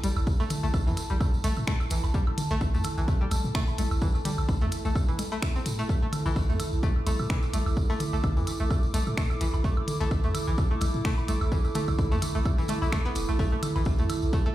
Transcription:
Already playing: E4 A4 A5
0.03 A1 G3, closed hi-hat, tambourine, low conga
0.16 A1, tambourine, high woodblock
0.27 kick, tambourine
0.40 A3, tambourine, high woodblock
0.50 closed hi-hat, high tom, tambourine, high woodblock
0.63 A1 A3, tambourine
0.74 A1, kick, high tom, tambourine, high woodblock
0.87 A2 E3, tambourine
0.97 closed hi-hat, tambourine, high woodblock
1.10 A1 G3, tambourine
1.21 kick, tambourine, high woodblock
1.34 tambourine
1.44 A1 A3, closed hi-hat, tambourine, low conga
1.56 A2, tambourine, high woodblock
1.67 A3, finger snap, kick, tambourine
1.80 tambourine, high woodblock
1.90 A1 E3, closed hi-hat, tambourine
2.04 A1, tambourine, high woodblock
2.14 G3, kick, tambourine
2.27 high woodblock
2.38 closed hi-hat, high tom, tambourine
2.50 A1 A3, tambourine
2.61 A1, kick, high tom, tambourine, high woodblock
2.74 A2 A3, tambourine
2.84 closed hi-hat, high tom, tambourine, high woodblock
2.97 A1 E3, tambourine
3.08 kick, tambourine, high woodblock
3.21 G3
3.31 A1, closed hi-hat, tambourine, low conga, high woodblock
3.44 A2, tambourine
3.55 A3, finger snap, kick, tambourine
3.67 tambourine, high woodblock
3.78 A1 A3, closed hi-hat, tambourine, low conga
3.91 A1, tambourine, high woodblock
4.01 E3, kick, tambourine
4.15 tambourine, high woodblock
4.25 G3, closed hi-hat, high tom, tambourine
4.38 A1, tambourine, high woodblock
4.49 A1, kick, high tom, tambourine, high woodblock
4.61 A2 A3, tambourine
4.72 closed hi-hat, tambourine, high woodblock
4.85 A1 A3, tambourine
4.96 kick, tambourine, high woodblock
5.08 E3, tambourine
5.19 closed hi-hat, tambourine, low conga, high woodblock
5.32 A3, tambourine, high woodblock
5.42 finger snap, kick, tambourine, high woodblock
5.55 C4, tambourine
5.66 A2, closed hi-hat, tambourine
5.79 A3, tambourine, high woodblock
5.89 kick, tambourine, high woodblock
6.02 A3
6.13 closed hi-hat, high tom, tambourine, high woodblock
6.26 A1 E3, tambourine, high woodblock
6.36 A1, kick, high tom, tambourine, high woodblock
6.41 D6
6.49 A2 A3, tambourine
6.60 closed hi-hat, high tom, tambourine, high woodblock
6.73 A1, tambourine
6.83 A3, kick, tambourine
6.96 high woodblock
7.07 A1 A3, closed hi-hat, tambourine, low conga, high woodblock
7.19 A2, tambourine, high woodblock
7.30 E3, finger snap, kick, tambourine
7.42 tambourine, high woodblock
7.53 A1 A3, closed hi-hat, tambourine, low conga
7.66 A1, tambourine, high woodblock
7.77 kick, tambourine
7.90 A3, tambourine, high woodblock
8.00 closed hi-hat, high tom, tambourine, high woodblock
8.13 A1 A3, tambourine
8.24 A1, kick, high tom, tambourine, high woodblock
8.37 A2 E3, tambourine
8.47 closed hi-hat, tambourine, high woodblock
8.60 A1 A3, tambourine
8.71 kick, tambourine, high woodblock
8.83 tambourine
8.94 A1 A3, closed hi-hat, tambourine, low conga
9.07 A2, tambourine, high woodblock
9.17 A3, finger snap, kick, tambourine
9.30 tambourine, high woodblock
9.41 A1 E3, closed hi-hat, tambourine
9.54 A1, tambourine, high woodblock
9.64 A3, kick, tambourine
9.77 high woodblock
9.88 closed hi-hat, high tom, tambourine
10.01 A1 A3, tambourine
10.11 A1, kick, high tom, tambourine, high woodblock
10.23 A2 A3, tambourine
10.35 closed hi-hat, high tom, tambourine, high woodblock
10.47 A1 E3, tambourine
10.58 kick, tambourine, high woodblock
10.71 A3
10.81 A1, closed hi-hat, tambourine, low conga, high woodblock
10.94 A2, tambourine
11.05 A3, finger snap, kick, tambourine
11.18 tambourine, high woodblock
11.28 A1 A3, closed hi-hat, tambourine, low conga
11.41 A1, tambourine, high woodblock
11.52 E3, kick, tambourine
11.65 tambourine, high woodblock
11.75 A3, closed hi-hat, high tom, tambourine
11.88 A1, kick, tambourine, high woodblock
11.99 A1, kick, high tom, tambourine, high woodblock
12.12 A2 A3, tambourine
12.22 closed hi-hat, high tom, tambourine, high woodblock
12.35 A1 A3
12.45 kick, tambourine, high woodblock
12.58 E3, tambourine
12.68 A3, closed hi-hat, high tom, tambourine, low conga, high woodblock
12.82 A1 E4, tambourine, high woodblock
12.92 A3, finger snap, kick, tambourine, high woodblock
13.05 B3, tambourine
13.15 E1, closed hi-hat, tambourine
13.29 A1 A3, tambourine, high woodblock
13.39 A3, kick, tambourine, high woodblock
13.52 A3
13.63 closed hi-hat, high tom, tambourine, high woodblock
13.76 A1 E3, tambourine, high woodblock
13.85 A1, kick, high tom, tambourine, high woodblock
13.91 A5
13.98 A2 A3, tambourine
14.09 closed hi-hat, high tom, tambourine, high woodblock
14.22 A1, tambourine
14.33 A3, kick, tambourine
14.46 A3, high woodblock

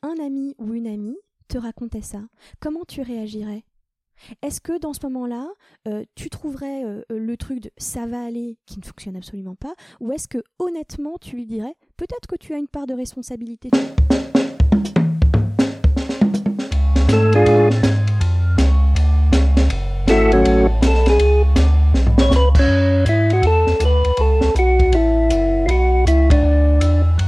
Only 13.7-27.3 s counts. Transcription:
13.73 snare
13.98 kick
14.10 snare, hi-hat pedal
14.35 snare
14.60 kick
14.72 high tom
14.85 hi-hat pedal
14.96 mid tom
15.22 kick
15.34 floor tom
15.59 snare, hi-hat pedal
15.84 kick
15.96 snare
16.09 snare
16.21 high tom
16.34 hi-hat pedal, high tom
16.46 high tom
16.59 snare
16.71 C#2, kick, ride
16.96 snare, ride
17.08 G#2, kick, snare, hi-hat pedal, ride
17.13 A3 A4
17.33 G#3 D4 F4 G#4, ride
17.46 A2, kick, ride
17.70 snare
17.83 G#2, kick, snare, hi-hat pedal, ride
18.07 ride
18.20 F2, kick, ride
18.57 C#2, kick, snare, hi-hat pedal, ride
18.95 D2, kick, ride
19.32 C#2, kick, snare, hi-hat pedal, ride
19.57 snare, ride
19.69 F#1, kick, ride
20.07 G#1 E4 F#4 A4, kick, snare, hi-hat pedal, ride
20.11 A3
20.32 F#3 A3 C#4 F#4, ride
20.44 A1, kick, ride
20.81 B1, kick, snare, hi-hat pedal, ride
20.87 A4
20.94 snare
21.06 G#4, snare, ride
21.18 C#2, kick, ride
21.56 D2, kick, snare, hi-hat pedal, ride
21.93 B1, snare
22.07 floor tom
22.18 C#5, snare
22.30 C#2, snare, hi-hat pedal
22.36 B4
22.55 kick, crash
22.59 C#4
22.68 F#2, kick
23.05 G#2 E4, kick, hi-hat pedal, ride
23.30 F#4, ride
23.42 E2, kick, ride
23.47 A4
23.67 E2, snare
23.80 D2, kick, hi-hat pedal, ride
23.85 B4
24.04 D2, ride
24.17 C#2 A4, kick, ride
24.41 C#2, snare
24.55 B1, kick, hi-hat pedal, ride
24.59 F#4
24.79 kick, ride
24.92 A1 E4, kick, ride
25.30 F#1, kick, hi-hat pedal, ride
25.66 B1 F4, kick, ride
25.71 F#4
26.06 C#2 E4, kick, hi-hat pedal, ride
26.30 D4, kick, ride
26.43 D2
26.80 E2, kick, hi-hat pedal, ride
27.18 F#2, kick, ride

